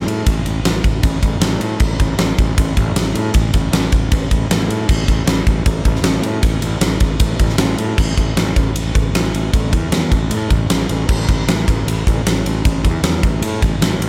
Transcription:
0.07 fingered electric bass A2, ride
0.26 fingered electric bass A1, kick, ride
0.45 fingered electric bass A1, ride
0.64 fingered electric bass A1, snare, ride
0.84 fingered electric bass A1, kick, ride
1.03 fingered electric bass A1, kick, ride
1.23 fingered electric bass A1, kick, ride
1.40 fingered electric bass A1, snare, ride
1.59 fingered electric bass A2, ride
1.80 fingered electric bass A1, kick, crash
2.00 fingered electric bass A1, kick, ride
2.18 fingered electric bass A1, snare, ride
2.38 fingered electric bass A1, kick, ride
2.58 fingered electric bass A1, kick, ride
2.77 fingered electric bass A1, kick, ride
2.96 fingered electric bass A1, snare, ride
3.15 fingered electric bass A2, ride
3.34 fingered electric bass A1, kick, ride
3.54 fingered electric bass A1, kick, ride
3.72 fingered electric bass A1, snare, ride
3.92 fingered electric bass A1, kick, ride
4.12 fingered electric bass A1, kick, ride
4.31 fingered electric bass A1, kick, ride
4.50 fingered electric bass A1, snare, ride
4.68 fingered electric bass A2, ride
4.89 fingered electric bass A1, kick, crash
5.08 fingered electric bass A1, kick, ride
5.26 fingered electric bass A1, snare, ride
5.47 fingered electric bass A1, kick, ride
5.66 fingered electric bass A1, kick, ride
5.85 fingered electric bass A1, kick, ride
5.95 snare
6.03 fingered electric bass A1, snare, ride
6.23 fingered electric bass A2, ride
6.43 fingered electric bass A1, kick, ride
6.62 fingered electric bass A1, ride
6.81 fingered electric bass A1, snare, ride
7.00 fingered electric bass A1, kick, ride
7.20 fingered electric bass A1, kick, ride
7.39 fingered electric bass A1, kick, ride
7.49 snare
7.58 fingered electric bass A1, snare, ride
7.78 fingered electric bass A2, ride
7.98 fingered electric bass A1, kick, crash
8.17 fingered electric bass A1, kick, ride
8.36 fingered electric bass A1, snare, ride
8.56 fingered electric bass A1, kick, ride
8.75 fingered electric bass A1, ride
8.95 fingered electric bass A1, kick, ride
9.13 fingered electric bass A1, snare, ride
9.34 fingered electric bass A1, ride
9.53 fingered electric bass A1, kick, ride
9.73 fingered electric bass E2, kick, ride
9.92 fingered electric bass E2, snare, ride
10.12 fingered electric bass A1, kick, ride
10.30 fingered electric bass A2, ride
10.50 fingered electric bass A1, kick, ride
10.70 fingered electric bass A1, snare, ride
10.89 fingered electric bass A1, ride
11.09 fingered electric bass A1, kick, crash
11.29 fingered electric bass A1, kick, ride
11.48 fingered electric bass A1, snare, ride
11.68 fingered electric bass A1, kick, ride
11.86 fingered electric bass A1, ride
12.07 fingered electric bass A1, kick, ride
12.25 fingered electric bass A1, snare, ride
12.46 fingered electric bass A1, ride
12.65 fingered electric bass A1, kick, ride
12.84 fingered electric bass E2, kick, ride
13.03 fingered electric bass E2, snare, ride
13.23 fingered electric bass A1, kick, ride
13.42 fingered electric bass A2, ride
13.62 fingered electric bass A1, kick, ride
13.80 fingered electric bass A1, snare, ride
13.99 fingered electric bass A1, ride

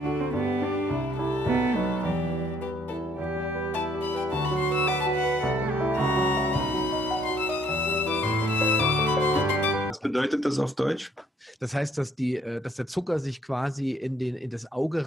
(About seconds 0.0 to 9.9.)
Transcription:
Already playing: grand piano D2, cello D4, violin F#4
0.06 grand piano F#4 A4
0.20 cello C4
0.33 grand piano G2, cello B3, violin G4
0.61 grand piano D4 G4, cello D4
0.90 grand piano C2, violin E4
1.17 grand piano E4 G4, violin A4
1.46 grand piano B1, cello B3
1.75 cello F#3, grand piano D#4 B4
2.03 grand piano E2, cello E3, violin G4
2.32 grand piano G3
2.61 violin G4, grand piano B4
2.88 grand piano E4, violin A4
3.18 grand piano E2, cello G4
3.36 grand piano G3
3.55 grand piano B4
3.74 cello E4, grand piano E5, violin A5
3.94 grand piano G4
4.02 violin B5
4.14 grand piano B4, violin G5
4.31 grand piano D2, cello F#4, violin A5
4.45 violin B5
4.51 grand piano F#3
4.59 violin C6
4.70 grand piano B4
4.74 violin E6
4.87 cello B4, grand piano F#5, violin D6
5.01 violin A5
5.06 grand piano F#4
5.15 violin F#5
5.24 grand piano B4
5.43 grand piano C2, cello A4
5.62 grand piano A3
5.70 cello G4
5.80 grand piano E4 E5
5.97 grand piano C#2, cello F#4, violin A#5
6.17 grand piano F#3
6.37 grand piano F#4 E5
6.53 grand piano B1, cello D#4, violin B5
6.74 grand piano F#3
6.92 grand piano D#5
7.11 grand piano F#5
7.25 violin C6
7.29 grand piano F#4
7.39 violin E6
7.49 grand piano D#5, violin D#6
7.67 grand piano E2, violin E6
7.87 grand piano G3
8.06 grand piano E4 B4, violin D6
8.23 grand piano A2, cello E4, violin C6
8.42 grand piano A3
8.51 violin E6
8.60 grand piano E4 C5
8.79 grand piano D2, cello F#4, violin D6
8.99 grand piano A3
9.07 violin B5
9.16 grand piano F#4 C5
9.21 violin C6
9.35 grand piano G2, cello G4, violin B5
9.49 violin C6
9.55 grand piano G3
9.63 violin D6
9.73 grand piano G4 B4

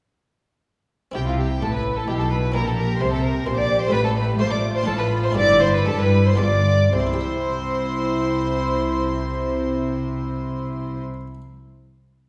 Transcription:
1.11 double bass section C2, harpsichord C3 C4 E4, cello section C3, viola section E4, violin section G4 G5, violin G4
1.27 violin section F4 F5, violin F4
1.38 violin section G4 G5, violin G4
1.61 double bass section A1, cello section A2, harpsichord A2, viola section E4, violin section A4 A5, violin A4
1.72 violin section B4 B5, violin B4
1.97 violin section A4 A5, violin A4
2.08 double bass section B1, harpsichord B2, cello section B2, violin G4, violin section G4 G5
2.19 violin A4, violin section A4 A5
2.30 violin section B4 B5, violin B4
2.52 double bass section A#1, cello section A#2, harpsichord A#2 C4 E4, viola section G4, violin A#4, violin section A#4 A#5
2.66 violin section A4 A5, violin A4
2.76 violin A#4, violin section A#4 A#5
3.00 double bass section C2, cello section C3, harpsichord C3, violin section C5 C6, violin C5
3.11 violin A4, violin section A4 A5
3.23 violin A#4, violin section A#4 A#5
3.45 double bass section A#1, cello section A#2, harpsichord A#2, viola section G4, violin C5, violin section C5 C6
3.57 violin D5, violin section D5 D6
3.81 violin section C5 C6, violin C5
3.88 harpsichord A3 C4 F4, violin B4, violin section B5
3.92 double bass section A1, harpsichord A2, cello section A2, violin section B4
4.05 violin A4, violin section A4 A5
4.16 violin section B4 B5, violin B4
4.39 double bass section A2, cello section A3, harpsichord A3, viola section F4, violin section C5 C6, violin C5
4.50 violin D5, violin section D5 D6
4.74 violin section C5 C6, violin C5
4.83 cello section A2, harpsichord C4 D4 F4, violin section A4, violin A4
4.87 double bass section A1, harpsichord A2, viola section F4, violin section A5
4.98 violin B4, violin section B4 B5
5.23 violin section C5 C6, violin C5
5.31 harpsichord C4 E4 G4, violin section D5
5.35 double bass section G1, cello section G2, harpsichord G2, viola section E4, violin D5, violin section D6
5.60 violin section C5 C6, violin C5
5.73 violin section B4 B5, violin B4
5.85 double bass section G2, harpsichord G3, cello section G3, viola section E4, violin section A4 A5, violin A4
5.98 violin section B4 B5, violin B4
6.26 violin C5, violin section C5 C6
6.34 harpsichord B3 F4 G4
6.38 double bass section G1, cello section G2, harpsichord G2, viola section F4, violin D5, violin section D5 D6
6.93 double bass section C2, harpsichord C3, cello section C3, viola section E4, violin C5, violin section C5 C6
7.00 harpsichord C4
7.07 harpsichord E4
7.14 harpsichord G4
7.21 harpsichord E5

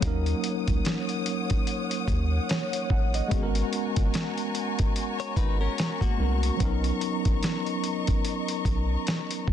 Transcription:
0.00 analog synth bass D#2, tine electric piano F#3 A#3 C#4, string section C#5 F#5 D#6, kick, closed hi-hat
0.05 tine electric piano D#4 A#4
0.26 closed hi-hat
0.44 closed hi-hat
0.68 analog synth bass C#2, kick, closed hi-hat
0.85 snare, closed hi-hat
1.09 closed hi-hat
1.26 closed hi-hat
1.50 kick, closed hi-hat
1.67 closed hi-hat
1.91 closed hi-hat
2.08 analog synth bass D#2, kick, closed hi-hat
2.49 tine electric piano C#5, snare, closed hi-hat
2.73 closed hi-hat
2.90 analog synth bass A1, tine electric piano F#5, kick
3.14 tine electric piano D#5, closed hi-hat
3.28 analog synth bass G#1, tine electric piano G#3 B3, string section G#5 A#5 C#6, kick, closed hi-hat
3.32 tine electric piano C#4 F#4
3.37 tine electric piano G#4
3.43 tine electric piano A#4
3.55 closed hi-hat
3.73 closed hi-hat
3.96 analog synth bass F#1, kick, closed hi-hat
4.14 snare, closed hi-hat
4.38 closed hi-hat
4.55 closed hi-hat
4.79 kick, closed hi-hat
4.96 closed hi-hat
5.20 clean electric guitar C#5, closed hi-hat
5.36 analog synth bass G#1, clean electric guitar D#4 B4, kick, closed hi-hat
5.61 clean electric guitar C#4 A#4
5.78 snare, closed hi-hat
6.01 clean electric guitar A#3 F#4, kick, closed hi-hat
6.18 analog synth bass C2, tine electric piano G#3 B3 C#4 F#4
6.22 tine electric piano A#4
6.43 closed hi-hat
6.56 analog synth bass B1, tine electric piano F#3 B3, string section D#5, kick, closed hi-hat
6.61 tine electric piano C#4 D#4
6.65 tine electric piano A#4
6.84 closed hi-hat
7.01 closed hi-hat
7.25 analog synth bass A#1, kick, closed hi-hat
7.43 snare, closed hi-hat
7.66 closed hi-hat
7.84 closed hi-hat
8.07 kick, closed hi-hat
8.25 closed hi-hat
8.48 closed hi-hat
8.65 analog synth bass B1, kick, closed hi-hat
9.07 snare, closed hi-hat
9.31 closed hi-hat
9.48 analog synth bass D2, kick

